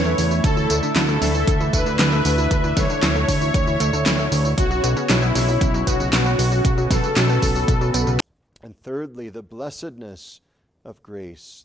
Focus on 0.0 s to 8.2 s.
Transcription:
Already playing: analog synth bass E2, analog synth pad A3 C#4 E4 B4, supersaw synth C#5
0.05 synth arpeggio sound A3, tambourine
0.18 analog synth bass E2, synth arpeggio sound C#3, open hi-hat, tambourine
0.31 synth arpeggio sound E3, tambourine
0.44 analog synth bass D2, synth arpeggio sound D3, analog synth pad D4 E5, supersaw synth A4, kick, closed hi-hat, tambourine
0.57 synth arpeggio sound E3, tambourine
0.70 analog synth bass D2, synth arpeggio sound A3, closed hi-hat, tambourine
0.83 synth arpeggio sound D3, tambourine
0.96 analog synth bass D2, synth arpeggio sound E3, supersaw synth A4, snare, clap, closed hi-hat, tambourine
1.09 synth arpeggio sound A3, tambourine
1.22 analog synth bass D2, synth arpeggio sound D3, snare, open hi-hat, tambourine
1.35 synth arpeggio sound E3, tambourine
1.47 analog synth bass D2, synth arpeggio sound D3, kick, closed hi-hat, tambourine
1.60 synth arpeggio sound E3, tambourine
1.73 analog synth bass D2, synth arpeggio sound A3, supersaw synth B4, kick, closed hi-hat, tambourine
1.86 analog synth bass D2, synth arpeggio sound D3, tambourine
1.99 analog synth bass D2, synth arpeggio sound E3, snare, clap, closed hi-hat, tambourine
2.12 synth arpeggio sound A3, tambourine
2.25 analog synth bass D2, synth arpeggio sound D3, open hi-hat, tambourine
2.38 synth arpeggio sound E3, tambourine
2.51 analog synth bass D2, synth arpeggio sound D3, kick, closed hi-hat, tambourine
2.64 synth arpeggio sound E3, tambourine
2.77 analog synth bass D2, synth arpeggio sound A3, supersaw synth C#5, kick, snare, closed hi-hat, tambourine
2.90 synth arpeggio sound D3, tambourine
3.03 analog synth bass D2, synth arpeggio sound E3, snare, clap, closed hi-hat, tambourine
3.16 synth arpeggio sound A3, tambourine
3.28 analog synth bass D2, synth arpeggio sound D3, kick, open hi-hat, tambourine
3.41 synth arpeggio sound E3, tambourine
3.54 analog synth bass D2, synth arpeggio sound D3, kick, closed hi-hat, tambourine
3.67 synth arpeggio sound E3, tambourine
3.80 analog synth bass D2, synth arpeggio sound A3, closed hi-hat, tambourine
3.93 analog synth bass D2, synth arpeggio sound D3, tambourine
4.06 analog synth bass D2, synth arpeggio sound E3, snare, clap, closed hi-hat, tambourine
4.19 synth arpeggio sound A3, tambourine
4.32 analog synth bass D2, synth arpeggio sound D3, open hi-hat, tambourine
4.45 synth arpeggio sound E3, tambourine
4.58 analog synth bass B1, synth arpeggio sound C#3, analog synth pad B3 C#4 F#4 C#5, supersaw synth F#4, kick, closed hi-hat, tambourine
4.71 synth arpeggio sound F#3, tambourine
4.84 analog synth bass B1, synth arpeggio sound B3, closed hi-hat, tambourine
4.97 synth arpeggio sound C#3, tambourine
5.09 analog synth bass B1, synth arpeggio sound F#3, supersaw synth E4, snare, clap, closed hi-hat, tambourine
5.22 synth arpeggio sound B3, tambourine
5.35 analog synth bass B1, synth arpeggio sound C#3, snare, open hi-hat, tambourine
5.48 synth arpeggio sound F#3, tambourine
5.61 analog synth bass B1, synth arpeggio sound C#3, kick, closed hi-hat, tambourine
5.74 synth arpeggio sound F#3, tambourine
5.87 analog synth bass B1, synth arpeggio sound B3, supersaw synth F#4, kick, closed hi-hat, tambourine
6.00 analog synth bass B1, synth arpeggio sound C#3, tambourine
6.13 analog synth bass B1, synth arpeggio sound F#3, snare, clap, closed hi-hat, tambourine
6.26 synth arpeggio sound B3, tambourine
6.39 analog synth bass B1, synth arpeggio sound C#3, open hi-hat, tambourine
6.52 synth arpeggio sound F#3, tambourine
6.65 analog synth bass B1, synth arpeggio sound C#3, analog synth pad B4, kick, closed hi-hat, tambourine
6.78 synth arpeggio sound F#3, tambourine
6.91 analog synth bass B1, synth arpeggio sound B3, supersaw synth A4, kick, snare, closed hi-hat, tambourine
7.03 synth arpeggio sound C#3, tambourine
7.16 analog synth bass B1, synth arpeggio sound F#3, snare, clap, closed hi-hat, tambourine
7.29 synth arpeggio sound B3, tambourine
7.42 analog synth bass B1, synth arpeggio sound C#3, kick, open hi-hat, tambourine
7.55 synth arpeggio sound F#3, tambourine
7.68 analog synth bass B1, synth arpeggio sound C#3, kick, closed hi-hat, tambourine
7.81 synth arpeggio sound F#3, tambourine
7.94 analog synth bass B1, synth arpeggio sound B3, closed hi-hat, tambourine
8.07 analog synth bass B1, synth arpeggio sound C#3, tambourine

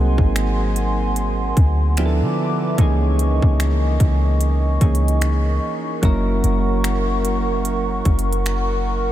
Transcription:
Already playing: 808-style bass C2, synth keys F#3 A#3 C4 D#4 G#4, analog synth pad A#4 F#5 G#5 C6
0.18 808-style bass G#1, kick
0.36 finger snap, closed hi-hat
0.76 closed hi-hat
1.16 closed hi-hat
1.57 808-style bass D2, kick, closed hi-hat
1.97 synth keys F3 B3 D4 E4 G4, analog synth pad B4 E5 D6, finger snap, closed hi-hat
2.06 synth keys A4
2.22 808-style bass D3
2.78 808-style bass C#2, synth keys E3 A#3 C#4 D#4 G#4, analog synth pad A#4 D#5 C#6, kick, closed hi-hat
3.19 closed hi-hat
3.42 808-style bass C#2, kick
3.60 finger snap, closed hi-hat
4.00 808-style bass C#2, kick, closed hi-hat
4.41 closed hi-hat
4.81 808-style bass C#2, synth keys E3 A#3 C#4 D#4 G#4, kick, closed hi-hat
4.95 closed hi-hat
5.08 closed hi-hat
5.22 finger snap, closed hi-hat
6.02 808-style bass F#1, synth keys F#3 A#3 C#4 E4 A#4, analog synth pad F#5, kick, closed hi-hat
6.44 808-style bass F#1, closed hi-hat
6.84 finger snap, closed hi-hat
7.25 closed hi-hat
7.65 closed hi-hat
8.05 808-style bass F#1, kick, closed hi-hat
8.19 closed hi-hat
8.33 closed hi-hat
8.46 finger snap, closed hi-hat

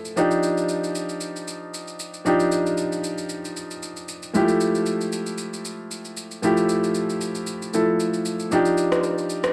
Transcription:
Already playing: grand piano F3 A3 E4 A4
0.05 shaker
0.16 grand piano F3 D4 D#4 G4, shaker
0.31 shaker
0.43 shaker
0.57 shaker
0.69 shaker
0.84 shaker
0.95 shaker
1.09 shaker
1.21 shaker
1.36 shaker
1.48 shaker
1.74 shaker
1.88 shaker
1.99 shaker
2.14 shaker
2.25 grand piano F3 D4 D#4 G4, shaker
2.40 shaker
2.52 shaker
2.66 shaker
2.78 shaker
2.92 shaker
3.04 shaker
3.18 shaker
3.29 shaker
3.45 shaker
3.56 shaker
3.71 shaker
3.83 shaker
3.96 shaker
4.08 shaker
4.22 shaker
4.33 grand piano F3 G#3 E4 G4, shaker
4.41 grand piano A3
4.48 shaker
4.60 shaker
4.75 shaker
4.86 shaker
5.01 shaker
5.12 shaker
5.26 shaker
5.38 shaker
5.53 shaker
5.65 shaker
5.91 shaker
6.05 shaker
6.17 shaker
6.31 shaker
6.42 grand piano F3 A3 E4 G4, shaker
6.57 shaker
6.69 shaker
6.84 shaker
6.95 shaker
7.09 shaker
7.21 shaker
7.35 shaker
7.47 shaker
7.62 shaker
7.73 grand piano F3 A3 E4 A4, shaker
8.00 shaker
8.13 shaker
8.25 shaker
8.40 shaker
8.51 grand piano F3 D4 D#4 G4, shaker
8.65 shaker
8.77 shaker
8.92 cross-stick, shaker
9.03 shaker
9.18 shaker
9.30 shaker
9.44 cross-stick, shaker

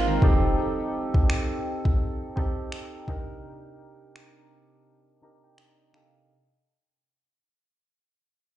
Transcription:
Already playing: 808-style bass G#1, analog synth pad G#3 C4 F4, synth keys A#3 C4 D#4 F4 A#4
0.07 steel-string acoustic guitar D#3 C4
0.22 808-style bass F1, analog synth pad F3 D#4 A4, synth keys C4 D#4 G4 A4, kick
1.14 kick
1.30 finger snap
1.85 kick
2.36 synth keys C4 D#4 G4 A4, kick
2.72 finger snap
3.07 synth keys C3 D4 D#4 G4 A#4, kick
4.16 finger snap
5.22 synth keys C3 D4 D#4 G4 A#4 A#5
5.44 synth keys G5
5.58 synth keys D#5, finger snap
5.93 synth keys C3 D4 D#4 G4 A4 F5, finger snap

